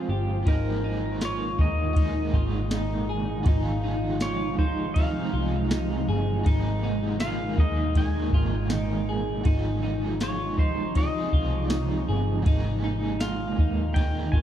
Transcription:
Already playing: F3 G#3 C4 F4 G#4 C5
0.09 G1 G4
0.43 G#1 G#2 G#3 D#4, kick
0.47 A#2 D#3 G#3 A#3 D#4 A#4, ride
0.52 G#4
0.84 D#4 G#5
1.21 F4 C#5, snare, ride, tambourine
1.59 D#2 D#4 D#5, kick
1.93 G#2 G#3 A#3 D#4, kick, ride
1.98 D#4 G#4 A#4
2.33 G#1 F4, kick
2.71 D#4, snare, ride, tambourine
3.09 G#4
3.43 G#1 G#2 C3 F3 D#4, kick, ride
3.49 D#4 F4 G#4
3.63 F5
3.67 G#5
3.84 D#4
4.20 F4 C#5, snare, ride, tambourine
4.59 D#4 C5, kick
4.94 F3 C4 D#4 F5, kick, ride
4.99 D#4 F4 G#4
5.34 C2 F4
5.71 D#4, snare, ride, tambourine
6.09 G1 G#4
6.44 G#1 G#2 A#2 D#3 G#3 A#3 D#4 A#4, kick, ride
6.49 G#4
6.84 D#4
7.20 A#3 D#4 F4 F5, snare, ride, tambourine
7.24 G#4 A#4
7.58 D#2 D#4 D#5, kick
7.93 G#2 G#3 A#3 D#4, kick, ride
7.97 D#4 A#4 G#5
8.02 G#4
8.33 G#1 F4, kick
8.68 D#4 G5, snare, ride, tambourine
9.09 G#4
9.44 G#1 G#2 C3 F3 D#4, kick, ride
9.49 D#4 F4 G#4
9.83 D#4
10.20 F4 C#5, snare, ride, tambourine
10.39 C6
10.58 D#4 C5, kick
10.95 F3 C4 D#4 D#5, kick, ride
10.99 D#4 F4 G#4
11.33 C2 F4, kick
11.70 D#4 C#5, snare, ride, tambourine
12.09 G1 G#4
12.42 G#1 G#2 G#3 A#3 D#4, kick, ride
12.47 A#2 D#3 D#4 A#4
12.51 G#4
12.84 D#4
13.20 F4 F5, snare, ride, tambourine
13.59 D#2 D#4, kick
13.93 G#2 G#3 D#4 G5, kick, ride
13.98 A#3 D#4 A#4
14.02 G#4
14.32 G#1 F4 G#5, kick
14.36 C#6

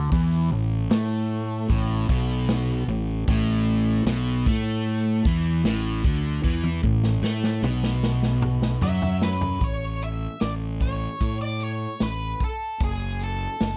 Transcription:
Already playing: D3
0.12 E2 E3, kick, open hi-hat
0.52 A1 A2
0.91 A2 A3, snare, open hi-hat
1.70 A1 A2, kick, open hi-hat
2.09 B1 B2, kick
2.49 snare, open hi-hat
2.88 A1 A2
3.28 A1 A2, kick, open hi-hat
4.06 B1 B2, snare, open hi-hat
4.46 A2 A3, kick
4.86 open hi-hat
5.25 E2 E3, kick
5.64 A1 A2, snare, open hi-hat
6.04 D2 D3, kick
6.44 E2 E3, kick
6.64 high tom
6.83 A1 A2, kick
7.04 snare
7.22 A2 A3, snare
7.44 snare
7.62 B1 B2, mid tom
7.83 snare
8.03 snare
8.23 snare
8.42 mid tom
8.62 snare
8.81 F#2 F#3 E5, floor tom
9.02 floor tom
9.22 B4, snare
9.41 floor tom
9.61 A1 C#5, kick, closed hi-hat
10.01 E5, closed hi-hat
10.41 A1 D5, snare, closed hi-hat
10.80 C#5, kick, closed hi-hat
11.20 A2, kick, closed hi-hat
11.41 D5
11.60 C#5, closed hi-hat
12.00 A1 B4, snare, closed hi-hat
12.40 kick, closed hi-hat
12.44 A4
12.80 F#1 G#4, kick, closed hi-hat
13.20 A4, closed hi-hat
13.60 F#1, snare, closed hi-hat

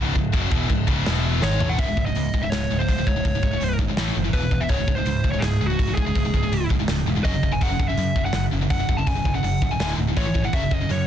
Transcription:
Already playing: C#1 C#2 G#2 C#3
0.15 C#1 C#2 G#2, kick
0.32 F#1 F#2 C#3 F#3, kick, china
0.51 E1 E2 B2 E3, kick
0.69 C#1 C#2 G#2, kick, china
0.87 C#1 C#2 G#2 C#3, kick
1.05 E1 E2 B2 E3, snare, china
1.41 G#1 G#2 D#3 G#3 C#5, snare
1.59 A1 A2 E3 A3, floor tom
1.69 F#5
1.78 C#1 C#2 G#2 C#3 E5, kick, open hi-hat
1.88 C#2 G#2
1.97 C#1 C#2 G#2, kick
2.06 C#2 G#2 D#5
2.15 C#2 G#2, open hi-hat
2.34 C#1 C#2 G#2, kick
2.42 C#2 G#2 E5
2.50 C#1 C#2 G#2 C#5, snare, open hi-hat
2.71 C#1 C#2 G#2
2.79 C#2 G#2 C5
2.88 C#1 C#2 G#2, kick, open hi-hat
2.98 C#2 G#2
3.07 C#1 C#2 G#2 C#5, kick
3.16 C#2 G#2
3.25 C#1 C#2 G#2, kick, open hi-hat
3.35 C#2 G#2
3.43 C#1 C#2 G#2, kick
3.53 C#2 G#2
3.61 C#1 C#2 G#2, open hi-hat
3.79 G#1 C#2 G#2, kick
3.89 C#2 G#2
3.97 A1 A2 E3 A3, snare, open hi-hat
4.16 F#1 A2 E3
4.24 A2 E3
4.33 E1 E2 B2 E3 B4, kick, open hi-hat
4.43 E2 B2
4.51 E1 E2 B2, kick
4.60 E2 B2 E5
4.69 C#1 C#2 G#2 C#3 C#5, kick, open hi-hat
4.79 C#2 G#2
4.88 C#1 C#2 G#2, kick
4.95 C#2 G#2 C5
5.06 C#2 G#2, open hi-hat
5.24 C#1 C#2 G#2, kick
5.32 C#2 G#2 C#5
5.40 C#1 C#2 G#2 G#4, snare, open hi-hat
5.61 C#1 C#2 G#2
5.67 C#2 G#2 F#4
5.79 C#1 C#2 G#2, kick, open hi-hat
5.88 C#2 G#2
5.95 C#1 C#2 G#2 G#4, kick
6.06 C#2 G#2
6.15 C#1 C#2 G#2, kick, open hi-hat
6.25 C#2 G#2
6.34 C#1 C#2 G#2, kick
6.43 C#2 G#2
6.52 C#1 C#2 G#2, open hi-hat
6.70 C#1 C#2 G#2, kick
6.80 C#2 G#2
6.88 C#1 C#2 G#2, snare, open hi-hat
7.06 E1 C#2 G#2
7.16 C#2 G#2
7.24 F#1 F#2 C#3 F#3 D#5, kick, open hi-hat
7.34 F#2 C#3
7.43 F#1 F#2 C#3, kick
7.52 F#2 C#3 G#5
7.61 F#1 F#2 C#3 F#3 F#5, kick, open hi-hat
7.71 F#2 C#3
7.80 F#1 F#2 C#3, kick
7.88 F#2 C#3 E5
7.97 F#2 C#3, open hi-hat
8.16 F#1 F#2 C#3, kick
8.25 F#2 C#3 F#5
8.33 F#1 F#2 C#3, snare, open hi-hat
8.51 F#1 F#2 C#3
8.61 F#2 C#3
8.70 F#1 F#2 C#3 F#5, kick, open hi-hat
8.79 F#2 C#3
8.89 F#1 F#2 C#3, kick
8.97 F#2 C#3 A5
9.06 F#1 F#2 C#3 G#5, kick, open hi-hat
9.15 F#2 C#3
9.25 F#1 F#2 C#3, kick
9.34 F#2 C#3 F#5
9.43 F#1 F#2 C#3, open hi-hat
9.62 C#1 F#2 C#3, kick
9.71 F#2 C#3 G#5
9.80 D1 D2 A2 D3, snare, open hi-hat
9.98 D1 D2 A2
10.08 D2 A2
10.17 A1 A2 E3 A3 C#5, kick, open hi-hat
10.26 A2 E3
10.34 G#1 A2 E3, kick
10.44 A2 E3 F#5
10.53 F#1 F#2 C#3 F#3 E5, kick, open hi-hat
10.63 F#2 C#3
10.71 F#1 F#2 C#3 D#5, kick
10.81 F#2 C#3
10.89 F#2 C#3 C#5, open hi-hat

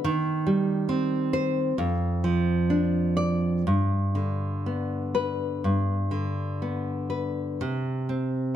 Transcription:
0.04 D#3
0.47 G3
0.89 C4
1.33 C5
1.78 F2
2.24 F3
2.70 D4
3.17 D5
3.67 G2
4.15 D3
4.66 B3
5.15 B4
5.64 G2
6.11 D3
6.62 B3
7.10 B4
7.61 C3
8.09 C4

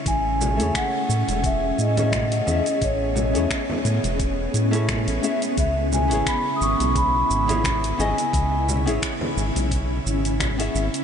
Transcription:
Already playing: C#4
0.06 A1 A3 G#4 G#5, kick, open hi-hat, shaker
0.41 high conga, shaker
0.57 E2 A3 C#4 E4, open hi-hat, shaker
0.61 G#4 C#5
0.75 F#5, finger snap, kick, open hi-hat, shaker
1.09 A2, shaker
1.28 E1, open hi-hat, high conga, shaker
1.44 E5, kick, open hi-hat, shaker
1.78 A2 D#5, shaker
1.96 A3 C#4 E4 G#4 C#5, open hi-hat, low conga, shaker
2.12 finger snap, kick, open hi-hat, high conga, shaker
2.32 open hi-hat
2.46 E2 A3 C#4 E4 G#4 E5, low conga, shaker
2.66 open hi-hat, shaker
2.82 A1 B3 C#5, kick, open hi-hat, shaker
3.15 high conga, shaker
3.34 E2 A3 C#4 E4 G#4 C#5, open hi-hat, shaker
3.51 finger snap, kick, open hi-hat, shaker
3.70 low conga
3.85 A2, open hi-hat, shaker
4.04 E1, open hi-hat, high conga, shaker
4.20 kick, open hi-hat, shaker
4.54 A2, open hi-hat, shaker
4.71 A3 C#4 E4 G#4 C#5, open hi-hat, shaker
4.88 finger snap, kick, open hi-hat, high conga, shaker
5.07 A1, open hi-hat
5.21 A3 C#4 E4 G#4 E5, shaker
5.42 open hi-hat, shaker
5.57 C#2 C#3 E4 E5, kick, open hi-hat, shaker
5.92 G#5, high conga, shaker
6.08 G#1 B3 C#4 E4, open hi-hat, shaker
6.13 G#4 C#5
6.26 B5, finger snap, kick, open hi-hat, shaker
6.56 D#6
6.61 G#1 C#6, shaker
6.80 B1, open hi-hat, high conga, shaker
6.96 B5, kick, open hi-hat, shaker
7.30 G#1, shaker
7.47 B3 C#4 E4 G#4 C#5, open hi-hat, low conga, shaker
7.64 finger snap, kick, open hi-hat, high conga, shaker
7.84 open hi-hat
7.98 G#1 B3 C#4 E4 G#4 D#5 G#5, low conga, shaker
8.18 open hi-hat, shaker
8.33 C#2 C#4, kick, open hi-hat, shaker
8.69 high conga, shaker
8.86 G#1 B3 C#4 E4 G#4 C#5, open hi-hat, shaker
9.02 finger snap, kick, open hi-hat, shaker
9.21 low conga
9.37 G#1, shaker
9.55 B1, open hi-hat, high conga, shaker
9.71 kick, open hi-hat, shaker
10.06 G#1, shaker
10.25 open hi-hat, shaker
10.40 finger snap, kick, open hi-hat, high conga, shaker
10.58 B3 C#4 E4 G#4 E5, open hi-hat
10.75 G#1, shaker
10.94 open hi-hat, shaker

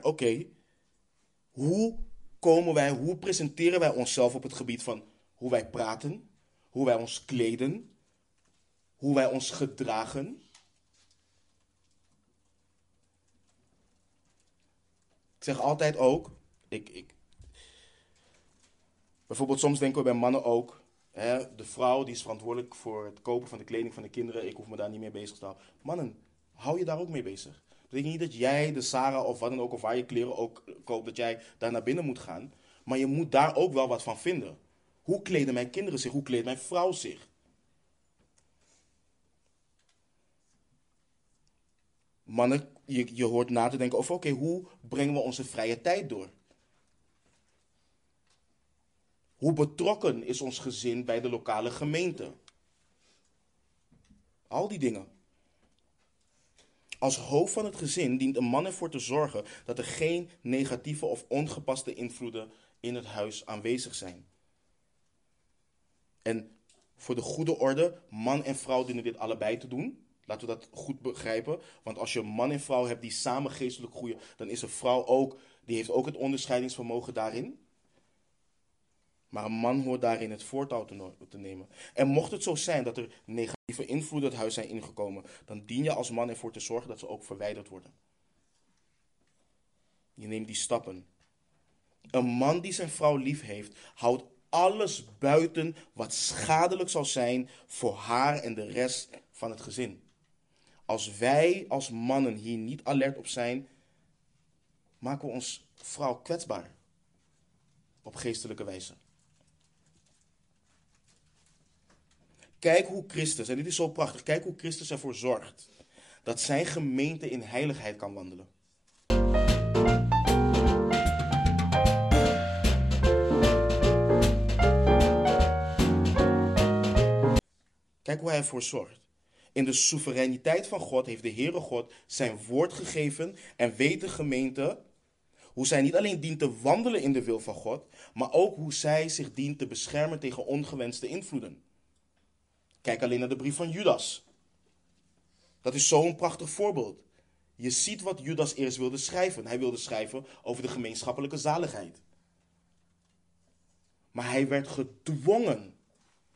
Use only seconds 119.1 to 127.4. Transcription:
Already playing: G1 G3 A#3 F4 C5
119.34 D#5
119.48 A1, kick, snare, hi-hat pedal
119.74 G3 A#3 F4 A4, snare
119.85 A#1 F5, brush sweep, kick, snare
120.12 A5
120.25 C2 G#3 B3 F#4 A#4 G5, kick, snare, hi-hat pedal
120.53 G3 A#3 F4 A4, snare
120.64 D2 G3 A#3 F4 A4 G5, brush sweep, kick, snare
120.91 F5, snare, ride
121.05 D#2, hi-hat pedal
121.19 mid tom
121.31 G5, mid tom
121.44 F2, high tom
121.58 high tom
121.72 C5 D#5 G5, mid tom
121.84 A2, snare, hi-hat pedal
122.11 D3 A#3 C4 A4 D5 F5, kick, crash
122.24 F2, brush sweep, kick, snare
122.64 C2, kick, snare, hi-hat pedal
122.90 snare
123.03 D2 F4 A4 C5, brush sweep, kick, snare
123.31 D3 A#3 C4 A4
123.42 A1 F4 A4 D5, kick, snare, hi-hat pedal
123.69 snare
123.81 A#1 F4 G#4 D5, brush sweep, kick, snare
124.09 F3 A#3 D4 G#4
124.21 G#1, kick, snare, hi-hat pedal
124.48 snare
124.59 C2 G#4 F5, brush sweep, kick, snare
124.63 D5
124.86 F3 A#3 D4 G#4 G5
124.90 D5
125.00 D2, kick, snare, hi-hat pedal
125.25 A#4 C#5 F#5, snare
125.39 D#2, brush sweep, kick, snare
125.78 F2 D#3 A#3 C#4 F#4, kick, snare, hi-hat pedal
126.05 snare
126.14 F#2 C5 C#5, brush sweep, kick, snare
126.18 D#3 A#3 C#4 F#4 A#4
126.56 G#2 F#4 A#4 D#5, kick, snare, hi-hat pedal
126.83 snare
126.95 A#2 G#4 C5 D#5, brush sweep, kick, snare
127.23 C#3 A#3 C4 G#4
127.36 F2, kick, snare, hi-hat pedal

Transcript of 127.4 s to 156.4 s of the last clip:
Kijk hoe hij ervoor zorgt. In de soevereiniteit van God heeft de Heere God zijn woord gegeven en weet de gemeente hoe zij niet alleen dient te wandelen in de wil van God, maar ook hoe zij zich dient te beschermen tegen ongewenste invloeden. Kijk alleen naar de brief van Judas. Dat is zo'n prachtig voorbeeld. Je ziet wat Judas eerst wilde schrijven. Hij wilde schrijven over de gemeenschappelijke zaligheid. Maar hij werd gedwongen